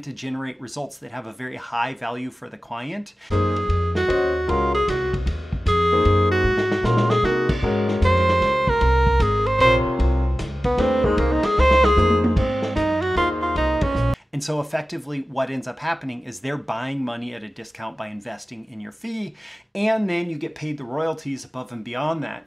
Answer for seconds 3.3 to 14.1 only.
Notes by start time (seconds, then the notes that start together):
3.30 F#2 A#3 D#4 G#4 C5, hi-hat pedal, ride
3.56 ride
3.68 F2, ride
3.95 F#4, snare
4.08 D#2 C#4 F#4 C5 D#5, ride
4.47 C#2 G#3 C#4 F4 F#4 A#4, ride
4.75 G#4, ride
4.88 C2 F#4, snare, hi-hat pedal, ride
5.13 kick, ride
5.26 D#2, ride
5.53 kick
5.66 F2 G#4, hi-hat pedal, ride
5.92 A#3 D#4 G#4 C5
6.05 F#2, ride
6.31 F#4
6.44 G#2
6.58 snare
6.72 snare
6.83 A#2 G#3 C#4 F4 F#4 A#4, snare, hi-hat pedal
6.97 snare
7.10 G#4, snare
7.23 C3 A#3 D#4 F#4 G#4 A#4, snare
7.49 kick, crash
7.62 G#2 G#3 C#4 F#4 A#4
7.88 snare
8.01 F2 C5, hi-hat pedal, ride
8.16 snare
8.29 snare
8.41 C#2, snare, ride
8.67 A#4, kick
8.81 C2, ride
9.07 kick
9.20 G#1 G#4, hi-hat pedal, ride
9.46 C5, ride
9.59 A#1 C3 F4 A#4 C5 C#5, hi-hat pedal, ride
9.85 muted upright bass stroke
9.99 C2, ride
10.39 C#2, snare, hi-hat pedal, ride
10.64 B3, kick, ride
10.78 D#2 A3 C4 D4 G4 B4, snare, ride
11.04 G#3 A#3 D#4 G#4 C5, kick
11.17 C2 A#3, ride
11.32 D#4
11.43 G#4, muted upright bass stroke, snare, ride
11.58 C#2 C5, snare
11.71 snare
11.84 G#4, snare
11.97 F2 A#3 D#4 G#4 C5, hi-hat pedal, high tom
12.10 high tom
12.24 high tom
12.36 G#2 C4, kick, crash
12.62 snare
12.76 F#2 D#4, hi-hat pedal, ride
13.01 F#4, ride
13.16 D#2 A#3 D#4 F4 G#4 C5, ride
13.42 F4
13.56 C2 D#4, ride
13.81 C#4, muted upright bass stroke, kick, ride
13.95 A#1, hi-hat pedal
14.09 G#1